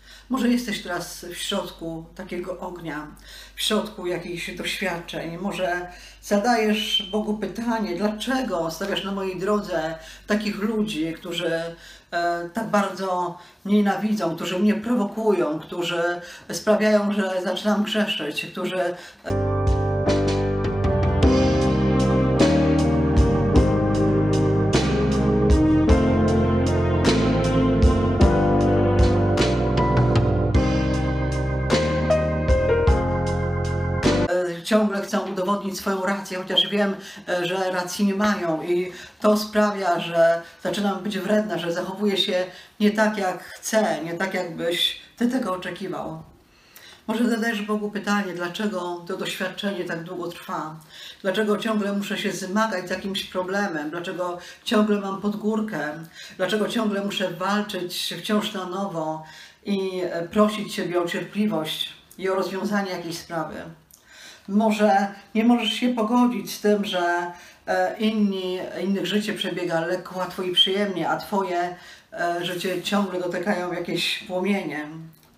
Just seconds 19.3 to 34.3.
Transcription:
Already playing: fingered electric bass G1, upright piano G2 C4 D4 G4 D5, tonewheel organ D3 G3 C4 G4
19.67 kick, cross-stick, closed hi-hat
20.06 fingered electric bass G1, upright piano G2 B3 D4 G4 D5, tonewheel organ D3 G3 B3 G4, snare
20.27 snare
20.64 mid tom
20.84 fingered electric bass B1, string section D4, floor tom
21.03 floor tom
21.22 fingered electric bass C2, upright piano C3 A#3 C4 D#4 G4 B4, tonewheel organ D#3 G3 A#3 C4 G4, string section D#3 G3 C4, kick, crash
21.30 upright piano C5
21.61 string section D#3 G3 C4, closed hi-hat
21.99 closed hi-hat
22.39 fingered electric bass D#2, upright piano D#3 A#3 C#4 D#4 G4 C#5, tonewheel organ D#3 G3 A#3 C#4 G4, string section G3 A#3 C#4, snare, closed hi-hat
22.78 string section C#3 G3 A#3, closed hi-hat
23.17 fingered electric bass G1, kick, closed hi-hat
23.54 fingered electric bass G#1, upright piano G#2 D#3 C4 D#4 G4 C5, string section C3 D#3 G3, tonewheel organ D#3 C4 G4, kick, closed hi-hat
23.95 closed hi-hat
24.33 closed hi-hat
24.72 fingered electric bass C2, string section C3 D#3 G#3, snare, closed hi-hat
25.11 closed hi-hat
25.50 fingered electric bass E1, string section D#4, kick, closed hi-hat
25.87 fingered electric bass F1, tonewheel organ D#3 F3 A3 C4 E4, string section D#3 A3 C4, upright piano A3 C4 D#4 F4 C5, kick, closed hi-hat
25.94 tonewheel organ F4
26.28 string section C4, closed hi-hat
26.66 string section D#4, closed hi-hat
27.05 fingered electric bass A1, string section D#3 A3 C4, snare, clap, closed hi-hat
27.44 closed hi-hat
27.82 fingered electric bass F#1, string section C4, kick, closed hi-hat
28.20 fingered electric bass G1, upright piano G2 G3 B3 D4 F4 A#4, tonewheel organ D3 F3 G3 B3 E4, string section D3 F3, kick, closed hi-hat
28.24 string section B3, tonewheel organ F4
28.30 upright piano B4
28.61 closed hi-hat
28.99 kick, snare, closed hi-hat
29.38 fingered electric bass B1, snare, clap
29.77 upright piano B5, high tom
29.97 mid tom
30.16 fingered electric bass B1, mid tom
30.54 fingered electric bass C2, upright piano D#3 G3 C4, tonewheel organ G3 C4 D4 C5, kick, crash
30.61 tonewheel organ D#4
30.93 closed hi-hat
31.32 closed hi-hat
31.71 fingered electric bass D#2, upright piano C5, snare, clap, closed hi-hat
32.10 upright piano D#5, closed hi-hat
32.48 fingered electric bass E1, upright piano C5, kick, closed hi-hat
32.69 upright piano A#4
32.86 fingered electric bass F1, upright piano F3 G#3 C4 G#4, tonewheel organ G3 C4 F4 C5, kick, closed hi-hat
32.94 tonewheel organ G#3
33.27 closed hi-hat
33.65 closed hi-hat
34.03 fingered electric bass G1, upright piano F3 B3 D4, tonewheel organ G3 D4 F4 A#4, snare, clap, closed hi-hat
34.10 tonewheel organ B4

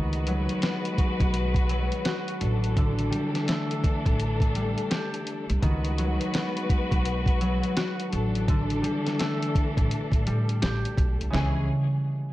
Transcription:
Already playing: upright bass C#2, harp D#3 A3 G4, string section G#3 F#4 B4
0.13 closed hi-hat
0.27 harp F#3, closed hi-hat
0.49 closed hi-hat
0.62 harp B3, snare, closed hi-hat
0.85 closed hi-hat
0.98 kick, closed hi-hat
1.20 upright bass B1, kick, closed hi-hat
1.34 closed hi-hat
1.54 kick, closed hi-hat
1.69 harp F#3, closed hi-hat
1.92 closed hi-hat
2.05 harp F#4, snare, closed hi-hat
2.28 closed hi-hat
2.41 upright bass A1, string section E3 D4 A4, closed hi-hat
2.64 closed hi-hat
2.77 harp D3, kick, closed hi-hat
2.99 closed hi-hat
3.10 harp G3, closed hi-hat
3.35 snare, closed hi-hat
3.48 harp A3, snare, closed hi-hat
3.71 closed hi-hat
3.84 kick, closed hi-hat
4.06 upright bass A1, kick, closed hi-hat
4.20 closed hi-hat
4.40 kick, closed hi-hat
4.55 harp G3, closed hi-hat
4.78 closed hi-hat
4.90 harp G4, snare, closed hi-hat
5.14 closed hi-hat
5.27 closed hi-hat
5.49 upright bass C2, closed hi-hat
5.62 upright bass C#2, harp D#3, string section G#3 F#4 B4, kick, closed hi-hat
5.85 closed hi-hat
5.98 harp F#3, closed hi-hat
6.21 closed hi-hat
6.34 harp B3, snare, closed hi-hat
6.57 closed hi-hat
6.69 kick, closed hi-hat
6.91 upright bass B1, kick, closed hi-hat
7.05 closed hi-hat
7.26 kick, closed hi-hat
7.41 harp F#3, closed hi-hat
7.63 closed hi-hat
7.77 harp F#4, snare, closed hi-hat
8.00 closed hi-hat
8.12 upright bass A1, string section E3 D4 A4, closed hi-hat
8.35 closed hi-hat
8.48 harp D3, kick, closed hi-hat
8.70 closed hi-hat
8.82 harp G3, closed hi-hat
9.07 snare, closed hi-hat
9.19 harp A3, snare, closed hi-hat
9.42 closed hi-hat
9.55 kick, closed hi-hat
9.77 upright bass A1, kick, closed hi-hat
9.91 closed hi-hat
10.12 upright bass A1, kick, closed hi-hat
10.27 upright bass A2, harp G3, closed hi-hat
10.49 closed hi-hat
10.62 upright bass A1, harp G4, snare, closed hi-hat
10.85 closed hi-hat
10.97 upright bass B1, kick, closed hi-hat
11.21 upright bass C2, closed hi-hat
11.30 upright bass C#2, harp C#3 E3, string section E3 C#4 G#4, floor tom
11.34 harp G#3 C#4, snare

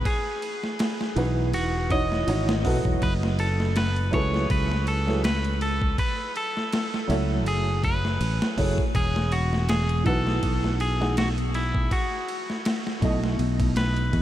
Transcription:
0.05 clean electric guitar G#4, kick, ride
0.42 ride
0.64 snare
0.79 snare, ride
1.01 snare
1.16 fingered electric bass B1, felt piano E3 D#4 F#4 B4, ride
1.53 fingered electric bass E1, clean electric guitar F#4, ride
1.90 felt piano E3 D#4 F#4 C#5, clean electric guitar D#5, kick, ride
2.12 snare
2.27 fingered electric bass G#1, felt piano E3 D#4 F#4 C#5, ride
2.49 snare
2.63 fingered electric bass B1, felt piano F#3 E4 F#4 A4 B4, kick, open hi-hat
2.85 fingered electric bass E1, kick
3.02 fingered electric bass F#1, clean electric guitar B4, kick, ride
3.23 snare
3.39 clean electric guitar A4, ride
3.60 snare
3.76 clean electric guitar B4, snare, ride
3.96 ride
4.11 fingered electric bass C#2, felt piano F#3 E4 G#4 A4, clean electric guitar C#5, kick, ride
4.15 felt piano B4
4.34 snare
4.50 fingered electric bass C#2, clean electric guitar B4, kick, ride
4.71 snare
4.87 clean electric guitar A4, ride
5.06 felt piano F#3 E4 G#4 A4 B4, snare
5.24 clean electric guitar B4, snare, ride
5.45 ride
5.61 clean electric guitar A4, ride
5.82 kick
5.98 clean electric guitar B4, kick, ride
6.36 clean electric guitar A4, ride
6.57 snare
6.73 snare, ride
6.94 snare
7.07 fingered electric bass C#2, felt piano F#3 A3 E4 F#4 C#5, ride
7.46 fingered electric bass F#1, clean electric guitar G#4, ride
7.84 clean electric guitar B4, kick, ride
8.05 snare
8.21 fingered electric bass A1, ride
8.42 snare
8.57 fingered electric bass F#1, felt piano F#3 E4 G#4 A4 C#5, kick, open hi-hat
8.78 kick
8.95 fingered electric bass E1, clean electric guitar G#4, kick, ride
9.16 snare
9.32 clean electric guitar F#4, ride
9.53 snare
9.69 clean electric guitar G#4, snare, ride
9.89 ride
10.04 fingered electric bass B1, felt piano E3 D#4 F#4 B4, clean electric guitar A4, kick, ride
10.27 snare
10.43 fingered electric bass B1, kick, ride
10.64 snare
10.80 clean electric guitar G#4, ride
11.00 felt piano E3 D#4 F#4 G#4, snare
11.17 clean electric guitar F#4, snare, ride
11.38 ride
11.54 clean electric guitar E4, ride
11.75 kick
11.91 clean electric guitar F#4, kick, ride
12.29 ride
12.50 snare
12.65 snare, ride
12.87 snare
13.01 fingered electric bass B1, felt piano B2 A3 E4 D#5, kick, ride
13.23 snare
13.39 fingered electric bass B1, ride
13.60 kick, ride
13.76 clean electric guitar B4, snare, ride
13.97 ride
14.13 fingered electric bass E2, kick, ride

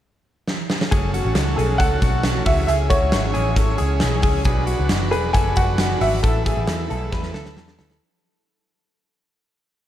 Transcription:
0.48 snare
0.70 snare
0.81 snare
0.91 picked electric bass F#1, clean electric guitar F#3 A3 C#4 F#4 G#4, transistor combo organ F#4 A4 C#5, kick, closed hi-hat
1.14 clean electric guitar F#4, closed hi-hat
1.24 picked electric bass A1, clean electric guitar A3 C#4 F#4
1.35 picked electric bass C#2, snare, closed hi-hat
1.56 picked electric bass B1, clean electric guitar F#3 A3 C#4 F#4 G#4, upright piano A4, closed hi-hat
1.78 picked electric bass C#2, clean electric guitar A4, upright piano F#5, kick, closed hi-hat
1.90 clean electric guitar A3 C#4 F#4
2.02 picked electric bass B1, clean electric guitar F#4, kick, closed hi-hat
2.23 snare, closed hi-hat
2.35 clean electric guitar A3 C#4 F#4
2.46 picked electric bass C#2, clean electric guitar C#3 E3 G#3 C#4 F#4 G#4, transistor combo organ E4 G#4 C#5, upright piano E5, kick, open hi-hat
2.67 picked electric bass C#2, clean electric guitar G#4, upright piano E5, closed hi-hat
2.90 clean electric guitar F#4, upright piano C#5, kick, closed hi-hat
3.00 picked electric bass C#2, clean electric guitar G#3 C#4 G#4
3.12 picked electric bass G#1, snare, closed hi-hat
3.34 picked electric bass A1, clean electric guitar C#3 E3 G#3 C#4 G#4, closed hi-hat
3.56 picked electric bass G#1, clean electric guitar A4, kick, closed hi-hat
3.67 clean electric guitar G#3 C#4 G#4
3.78 picked electric bass C#2, clean electric guitar G#4, closed hi-hat
4.00 picked electric bass B1, snare, closed hi-hat
4.12 clean electric guitar G#3 C#4 G#4
4.22 picked electric bass C#2, clean electric guitar G#4, kick, open hi-hat
4.45 picked electric bass B1, clean electric guitar F#3 B3 D4 F#4 G#4, transistor combo organ D4 F#4 B4, kick, closed hi-hat
4.67 clean electric guitar F#4, closed hi-hat
4.78 picked electric bass C#2, clean electric guitar B3 D4 F#4
4.89 picked electric bass F#1, snare, closed hi-hat
5.11 picked electric bass E1, clean electric guitar B2 F#3 B3 D4 F#4 G#4, upright piano B4, closed hi-hat
5.33 picked electric bass F#1, clean electric guitar A4, upright piano G#5, kick, closed hi-hat
5.46 clean electric guitar B3 D4 F#4
5.56 picked electric bass F#1, clean electric guitar F#4, upright piano F#5, kick, closed hi-hat
5.78 snare, closed hi-hat
5.90 clean electric guitar B3 D4 F#4
6.01 picked electric bass G#1, clean electric guitar F#4, upright piano E5, open hi-hat
6.23 picked electric bass A1, clean electric guitar A3 B3 E4 A4, transistor combo organ E4 A4 B4, kick, closed hi-hat
6.45 clean electric guitar G#4, kick, closed hi-hat
6.57 picked electric bass A1, clean electric guitar B3 E4 A4
6.67 picked electric bass E2, snare, closed hi-hat
6.90 picked electric bass B1, clean electric guitar A3 B3 E4 A4, closed hi-hat
7.12 picked electric bass E2, clean electric guitar B4, kick, snare
7.23 clean electric guitar B3 E4 A4, snare
7.34 picked electric bass D2, clean electric guitar A4, snare
7.45 snare
7.57 picked electric bass E2, snare
7.68 clean electric guitar B3 E4 A4, snare
7.78 picked electric bass D2, clean electric guitar A4, snare
7.90 snare

